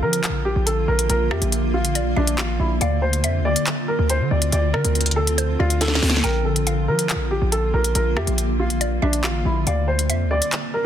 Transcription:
Already playing: D3 A#3 F4 F5
0.02 F3 A#4
0.13 closed hi-hat
0.24 clap, closed hi-hat
0.29 A#1
0.45 G4
0.56 A#1
0.66 A4, closed hi-hat
0.88 A#1 A#4
0.99 closed hi-hat
1.09 A#1 A#4, closed hi-hat
1.31 F2 G4 E5, cross-stick
1.42 A#1, closed hi-hat
1.52 closed hi-hat
1.74 F4
1.85 closed hi-hat
1.95 D5, closed hi-hat
2.16 A#1 D4 E5
2.27 closed hi-hat
2.38 A1 F4, clap, closed hi-hat
2.60 A#1 E4
2.81 D2 C4 F4 D5 F5, closed hi-hat
3.02 C5
3.13 closed hi-hat
3.24 F2 E5, closed hi-hat
3.40 D2
3.45 D5
3.56 closed hi-hat
3.67 clap, closed hi-hat
3.88 A#4
3.99 D2
4.10 C5, closed hi-hat
4.20 D3
4.31 D2 D5
4.42 closed hi-hat
4.52 D2 D5, closed hi-hat
4.73 D3 A#4 D5, cross-stick
4.85 D2, closed hi-hat
4.95 closed hi-hat
5.01 closed hi-hat
5.06 closed hi-hat
5.11 closed hi-hat
5.16 A4
5.27 closed hi-hat
5.38 C5, closed hi-hat
5.59 D2 F4 D5
5.70 closed hi-hat
5.81 A4, snare, closed hi-hat
5.88 snare
5.95 snare
6.02 D2, snare, open hi-hat
6.10 snare
6.17 snare
6.24 A#1 A#3 A#4 G5, closed hi-hat
6.45 A4
6.56 closed hi-hat
6.67 F5, closed hi-hat
6.88 F3 A#4
6.99 closed hi-hat
7.09 clap, closed hi-hat
7.15 A#1
7.31 G4
7.42 A#1
7.52 A4, closed hi-hat
7.74 A#1 A#4
7.84 closed hi-hat
7.95 A#1 A#4, closed hi-hat
8.17 F2 G4 E5, cross-stick
8.27 A#1, closed hi-hat
8.38 closed hi-hat
8.60 F4
8.70 closed hi-hat
8.81 D5, closed hi-hat
9.02 A#1 D4 E5
9.13 closed hi-hat
9.24 A1 F4, clap, closed hi-hat
9.45 A#1 E4
9.67 D2 D3 C4 F4 D5 F5, closed hi-hat
9.88 C5
9.99 closed hi-hat
10.09 F2 E5, closed hi-hat
10.26 D2
10.31 D5
10.42 closed hi-hat
10.52 clap, closed hi-hat
10.74 A#4

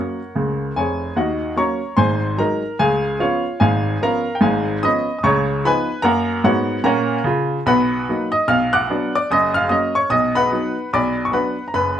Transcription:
Already playing: F#3 A#3 C#4 A#4 C#5 F#5
0.35 C#2 C#3
0.76 F1 F2 G#4 C#5 G#5
1.16 D#2 D#3 F#4 D#5 F#5
1.56 F#3 A#3 C#4 C#5 A#5 C#6
1.97 G#1 G#2 C5 G#5 C6
2.38 F#3 G#3 D#4 A#4 A#5
2.79 C#2 C#3 G#4 F5 G#5
3.20 F3 B3 C#4 F4 C#5 F5
3.60 G#1 G#2 G#4 F5 G#5
4.01 F3 B3 C#4 A#4 F5 A#5
4.35 G5
4.41 G#1 G#2 G#4 F5 G#5
4.83 F3 B3 C#4 D#5 B5 D#6
5.19 D#6
5.23 C#2 C#3 C#5 A#5 C#6
5.65 F3 B3 D#4 B4 G#5 B5
6.02 F#2 A#3 A#4 F#5 A#5
6.44 G#2 B3 F#4 C#5 F#5
6.84 A#2 C#4 A#4 F#5 A#5
7.24 C#3 F4
7.66 B1 B2 B4 F#5 B5
8.09 F#3 A#3 D#4
8.32 D#5 D#6
8.48 B1 B2 F5 F6
8.73 F#5 D6 F#6
8.90 F#3 B3 D4
9.15 D5 D6
9.31 F#1 F#2 D#5 D#6
9.54 F5 F6
9.69 F#3 A#3 C#4 D#5 D#6
9.95 C#5 C#6
10.10 B1 B2 D#5 D#6
10.35 B4 F#5 B5
10.51 F#3 B3 D#4
10.93 B1 B2 D5 B5 D6
11.25 C#6
11.32 F#3 B3 D4 B4 F#5 B5
11.68 A#5
11.74 F#1 F#2 B4 B5

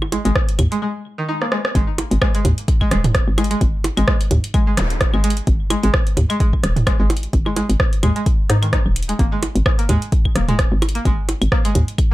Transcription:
Already playing: G#1
0.02 percussion blips, claves
0.12 G#3, closed hi-hat, percussion blips
0.25 G#1 G#3, closed hi-hat
0.36 kick, cross-stick
0.49 closed hi-hat
0.59 D#2, closed hi-hat, mid tom, claves
0.72 G#3, closed hi-hat
0.82 G#3
1.18 D#3
1.29 D#4
1.42 A#3, cross-stick
1.52 G#3, cross-stick
1.65 cross-stick
1.75 G#1 G#3, kick, closed hi-hat
1.98 closed hi-hat, percussion blips
2.11 G#1, closed hi-hat
2.22 G#3, kick, cross-stick, claves
2.35 G#3, closed hi-hat
2.45 D#2, closed hi-hat, mid tom
2.58 closed hi-hat
2.68 kick, closed hi-hat
2.81 G#3, kick, claves
2.91 D#1 G#3, cross-stick, closed hi-hat
3.04 closed hi-hat, mid tom
3.15 kick, cross-stick, closed hi-hat
3.28 G#1
3.38 G#3, closed hi-hat, percussion blips, claves
3.44 closed hi-hat
3.51 G#3, closed hi-hat
3.61 G#1, kick, closed hi-hat
3.84 closed hi-hat, percussion blips
3.97 G#1 G#3, closed hi-hat, claves
4.08 G#3, kick, cross-stick
4.21 closed hi-hat
4.31 D#2, closed hi-hat, mid tom
4.44 closed hi-hat
4.54 G#3, kick, closed hi-hat, claves
4.67 G#3
4.77 D#1, cross-stick, closed hi-hat, zap
4.90 closed hi-hat
5.01 kick, cross-stick, closed hi-hat
5.14 G#1 G#3, claves
5.24 G#3, closed hi-hat
5.30 closed hi-hat
5.37 closed hi-hat
5.47 G#1, kick, closed hi-hat
5.70 G#3, closed hi-hat, percussion blips, claves
5.83 G#1 G#3, closed hi-hat
5.94 kick, cross-stick
6.07 closed hi-hat
6.17 D#2, closed hi-hat, mid tom
6.30 G#3, closed hi-hat, claves
6.40 G#3, kick, closed hi-hat
6.53 kick
6.64 D#1, cross-stick, closed hi-hat
6.76 closed hi-hat, mid tom
6.87 G#3, kick, cross-stick, closed hi-hat, claves
7.00 G#1 G#3
7.10 closed hi-hat, percussion blips
7.17 closed hi-hat
7.23 closed hi-hat
7.33 G#1, kick, closed hi-hat
7.46 G#3, percussion blips, claves
7.56 G#3, closed hi-hat, percussion blips
7.69 G#1, closed hi-hat
7.80 kick, cross-stick
7.93 closed hi-hat
8.03 D#2 G#3, closed hi-hat, mid tom, claves
8.16 G#3, closed hi-hat
8.26 kick, closed hi-hat
8.50 G#2 D#4, cross-stick, closed hi-hat
8.62 D#3, closed hi-hat, claves
8.73 D#4, kick, cross-stick, closed hi-hat
8.86 D#1
8.96 closed hi-hat
9.03 closed hi-hat
9.09 G#3, closed hi-hat
9.19 G#1 A#3, kick, closed hi-hat
9.32 G#3
9.43 closed hi-hat, percussion blips
9.55 G#1, closed hi-hat
9.66 kick, cross-stick, claves
9.79 A#3, closed hi-hat
9.89 D#2 G#3, closed hi-hat, mid tom
10.02 closed hi-hat
10.12 kick, closed hi-hat
10.25 kick, claves
10.36 D#1 A#3, cross-stick, closed hi-hat
10.48 G#3, closed hi-hat, mid tom
10.59 kick, cross-stick, closed hi-hat
10.72 G#1
10.82 closed hi-hat, percussion blips, claves
10.89 closed hi-hat
10.95 A#3, closed hi-hat
11.05 G#1 G#3, kick, closed hi-hat
11.29 closed hi-hat, percussion blips
11.42 G#1, closed hi-hat, claves
11.52 A#3, kick, cross-stick
11.65 G#3, closed hi-hat
11.75 D#2, closed hi-hat, mid tom
11.88 closed hi-hat
11.98 kick, closed hi-hat, claves

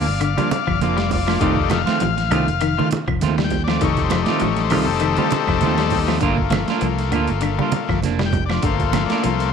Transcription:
Already playing: D3 D5 F5
0.08 G1, muted clean electric guitar stroke
0.21 D3 D5 F5, muted clean electric guitar stroke, closed hi-hat, high conga, claves
0.38 F3 G3 A#3 D4 F4, closed hi-hat, high conga
0.51 D5 F5, muted clean electric guitar stroke, closed hi-hat, high conga
0.67 G1 F3, kick, claves
0.81 F1 F3 A#3 D4 F4 D5, closed hi-hat, high conga
0.97 G3, muted clean electric guitar stroke, snare, closed hi-hat
1.10 F4 D5, muted clean electric guitar stroke, kick, open hi-hat, low conga
1.28 F3 A#3 D4 F4, snare, claves
1.39 F1 D#3 G3 A3 C4 D#4 F4 D5, kick, closed hi-hat, high conga
1.57 muted clean electric guitar stroke, kick
1.70 F3 F5, muted clean electric guitar stroke, snare, closed hi-hat, high conga, claves
1.86 D#3 A3 C4 F4, snare, closed hi-hat
2.00 A1 F3, closed hi-hat, high conga, low conga
2.17 muted clean electric guitar stroke, snare, closed hi-hat
2.31 C2 D#3 A3 C4 F4, closed hi-hat, low conga, claves
2.48 F1, muted clean electric guitar stroke, closed hi-hat
2.61 D#3, muted clean electric guitar stroke, closed hi-hat, high conga, claves
2.78 D#3 A3 F4, muted clean electric guitar stroke, high conga
2.91 muted clean electric guitar stroke, closed hi-hat, high conga
3.08 F1 F3, kick, claves
3.21 D#2 D#3 A3 C4 F4, snare, closed hi-hat, high conga
3.38 G3, muted clean electric guitar stroke, snare, high conga
3.44 G5
3.50 muted clean electric guitar stroke, kick, snare, closed hi-hat, low conga
3.64 D5, snare, claves
3.68 F3 A3 C4 F4
3.81 F1 D#3 G3 A3 D#4 C#5, kick, snare, closed hi-hat, high conga
3.97 muted clean electric guitar stroke, kick, snare, closed hi-hat
4.04 C5
4.10 F3, muted clean electric guitar stroke, snare, closed hi-hat, high conga, claves
4.24 D5, snare, closed hi-hat
4.28 D#3 A3 C4 F4
4.40 A1 F3, closed hi-hat, high conga, low conga
4.44 C#5
4.56 muted clean electric guitar stroke, snare, closed hi-hat
4.64 C5
4.70 C2 D#3 A3 F4, muted clean electric guitar stroke, open hi-hat, high conga, low conga, claves
4.83 C4 A4
4.87 F1, muted clean electric guitar stroke
5.00 D#3, muted clean electric guitar stroke, closed hi-hat, high conga, claves
5.17 D#3 G3 A3 C4 F4, closed hi-hat, high conga
5.31 muted clean electric guitar stroke, snare, closed hi-hat, high conga
5.47 F1 F3, kick, snare, claves
5.61 D#2 D#3 A3 C4 F4, snare, closed hi-hat, high conga
5.78 G3, muted clean electric guitar stroke, snare, closed hi-hat
5.90 muted clean electric guitar stroke, kick, open hi-hat, low conga
6.08 F3 A3 C4 F4, snare, claves
6.21 G1 D3 A3 A#3 D4 F4, kick, closed hi-hat, high conga
6.38 muted clean electric guitar stroke, kick
6.50 F3, muted clean electric guitar stroke, snare, closed hi-hat, high conga, claves
6.68 A#3 D4 F4, snare, closed hi-hat
6.81 C2 F3, closed hi-hat, high conga
6.99 muted clean electric guitar stroke, snare, closed hi-hat
7.12 D2 D3 A#3 D4 F4, closed hi-hat, low conga, claves
7.28 G1, closed hi-hat
7.32 muted clean electric guitar stroke
7.41 D3, closed hi-hat, high conga, claves
7.45 muted clean electric guitar stroke
7.59 G3 A#3 D4 F4, high conga
7.72 A3 A#3 F4, muted clean electric guitar stroke, closed hi-hat, high conga
7.89 G1 F3, kick, snare, claves
8.02 F1 A#3 D4, snare, closed hi-hat, high conga
8.19 G3, snare, high conga
8.23 G5, muted clean electric guitar stroke
8.32 kick, closed hi-hat, low conga
8.37 muted clean electric guitar stroke
8.46 D5, claves
8.50 F3 F4, snare
8.55 D4
8.63 G1 D3 A3 A#3 F4 C5, kick, closed hi-hat, high conga
8.80 muted clean electric guitar stroke, kick, closed hi-hat
8.85 C5
8.93 F3, muted clean electric guitar stroke, snare, closed hi-hat, high conga, claves
9.06 D5, closed hi-hat
9.10 A#3 D4 F4, muted fingered electric bass stroke, snare
9.23 C2 F3 C5, closed hi-hat, high conga
9.40 muted clean electric guitar stroke, snare, closed hi-hat
9.46 C5

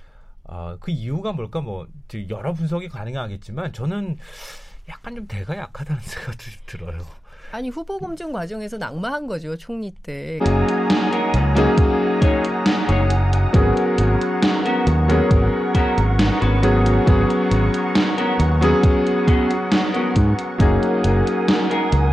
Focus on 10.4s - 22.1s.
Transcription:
Already playing: F#3 A#3 C#4 D#4 G#4 F#5 G#5 A#5 D#6
10.45 F#1, closed hi-hat
10.68 closed hi-hat
10.90 snare, closed hi-hat
11.12 D#4 G#4 A#4, closed hi-hat
11.34 C#2, closed hi-hat
11.55 F#3 A#3 C#4 D#4 G#4, muted clean electric guitar stroke, closed hi-hat
11.78 muted clean electric guitar stroke, kick, closed hi-hat
12.22 D#4 G#4 C#5, kick, closed hi-hat
12.45 closed hi-hat
12.66 muted clean electric guitar stroke, snare, closed hi-hat
12.89 F#1 D#4 G#4 C#5, closed hi-hat
13.10 closed hi-hat
13.33 muted clean electric guitar stroke, closed hi-hat
13.53 G#1 F#3 B3 C#4 G#4 A#4 C#6, kick, closed hi-hat
13.77 closed hi-hat
13.98 G#1, closed hi-hat
14.21 closed hi-hat
14.43 snare, closed hi-hat
14.65 B3 C#4 F#4 A#4, closed hi-hat
14.87 D#2, closed hi-hat
15.08 F#3 B3 C#4 G#4 A#4, muted clean electric guitar stroke, closed hi-hat
15.31 G#1, muted clean electric guitar stroke, kick, closed hi-hat
15.75 B3 C#4 F#4 A#4, kick, closed hi-hat
15.98 G#1, closed hi-hat
16.19 muted clean electric guitar stroke, snare, closed hi-hat
16.41 G#1 B3 C#4 F#4 B4, closed hi-hat
16.62 F#3 B3 C#4 G#4, closed hi-hat
16.85 muted clean electric guitar stroke, closed hi-hat
17.06 G#1 F#3 B3 C#4 G#4, kick, closed hi-hat
17.30 closed hi-hat
17.51 G#1, closed hi-hat
17.74 closed hi-hat
17.95 snare, closed hi-hat
18.18 B3 C#4 F#4 A#4, closed hi-hat
18.39 D#2, closed hi-hat
18.61 F#3 B3 C#4 G#4, muted clean electric guitar stroke, closed hi-hat
18.83 muted clean electric guitar stroke, kick, closed hi-hat
19.07 closed hi-hat
19.27 B3 C#4 F#4 G#4, kick, closed hi-hat
19.51 closed hi-hat
19.72 muted clean electric guitar stroke, snare, closed hi-hat
19.94 B3 C#4 F#4 A#4, closed hi-hat
20.16 G#2, kick, closed hi-hat
20.39 muted clean electric guitar stroke, closed hi-hat
20.58 F#1 F#3 A#3 C#4 D#4 G#4 A#4 G#5 D#6, kick, closed hi-hat
20.83 closed hi-hat
21.04 F#1, closed hi-hat
21.27 closed hi-hat
21.48 snare, closed hi-hat
21.71 D#4 G#4 A#4, closed hi-hat
21.92 C#2, closed hi-hat

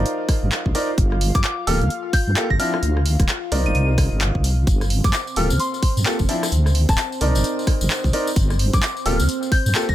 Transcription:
Already playing: D#4 F4 A#4 C5 D5 F5
0.06 closed hi-hat
0.29 kick, cross-stick, open hi-hat
0.43 G1
0.52 clap, closed hi-hat
0.66 C2, kick
0.75 D#4 A#4 C5 D5, open hi-hat
0.98 G1, kick, closed hi-hat
1.12 cross-stick
1.21 open hi-hat
1.35 G2 D6, kick, cross-stick, closed hi-hat
1.44 D6, clap, closed hi-hat
1.67 D1 A#3 F4 G4 A4 F6, open hi-hat
1.81 D2, closed hi-hat
1.90 closed hi-hat
2.13 G6, kick, open hi-hat
2.27 G2
2.36 A#3 F4 G4 A4, clap, closed hi-hat
2.50 G1 A#6, kick
2.59 F3 C4 D4 E4 F6, open hi-hat
2.74 cross-stick
2.82 D2, closed hi-hat
2.97 cross-stick
3.06 open hi-hat
3.20 D1, kick, cross-stick, closed hi-hat
3.29 clap, closed hi-hat
3.52 C2 D#4 A#4 C5 D5, open hi-hat
3.66 G1 D#7, closed hi-hat
3.75 C2 D#7, closed hi-hat
3.98 kick, cross-stick, open hi-hat
4.12 G1
4.21 clap, closed hi-hat
4.35 C2, kick
4.44 open hi-hat
4.67 G1 C4 C5, kick, closed hi-hat, tambourine
4.81 cross-stick, tambourine
4.90 open hi-hat
5.04 G2 D6, kick, cross-stick, closed hi-hat, tambourine
5.13 D6, clap, closed hi-hat, tambourine
5.27 tambourine
5.36 D1 A#3 F4 G4 A4 F6, open hi-hat
5.50 D2, closed hi-hat, tambourine
5.59 C6, closed hi-hat, tambourine
5.74 tambourine
5.83 kick, open hi-hat
5.97 G2, tambourine
6.06 A#3 F4 G4 A4, clap, closed hi-hat, tambourine
6.19 G1, kick, tambourine
6.29 F3 C4 D4 E4, open hi-hat
6.43 cross-stick, tambourine
6.52 D2, closed hi-hat, tambourine
6.66 cross-stick, tambourine
6.75 open hi-hat
6.89 D1 A5, kick, cross-stick, closed hi-hat, tambourine
6.98 A5, clap, closed hi-hat, tambourine
7.12 tambourine
7.21 C2 D#4 A#4 C5 D5, open hi-hat
7.35 G1, closed hi-hat, tambourine
7.44 closed hi-hat, tambourine
7.59 tambourine
7.67 kick, cross-stick, open hi-hat
7.81 G1, tambourine
7.90 clap, closed hi-hat, tambourine
8.04 C2, kick, tambourine
8.13 D#4 A#4 C5 D5, open hi-hat
8.27 tambourine
8.36 G1, kick, closed hi-hat, tambourine
8.50 cross-stick, tambourine
8.59 open hi-hat
8.73 G2 D6, kick, cross-stick, closed hi-hat, tambourine
8.83 D6, clap, closed hi-hat, tambourine
8.97 tambourine
9.05 D1 A#3 F4 G4 A4 F6, open hi-hat
9.20 D2, closed hi-hat, tambourine
9.29 closed hi-hat, tambourine
9.43 tambourine
9.52 G6, kick, open hi-hat
9.66 G2, tambourine
9.75 A#3 F4 G4 A4, clap, closed hi-hat, tambourine
9.89 G1 A#6, kick, tambourine

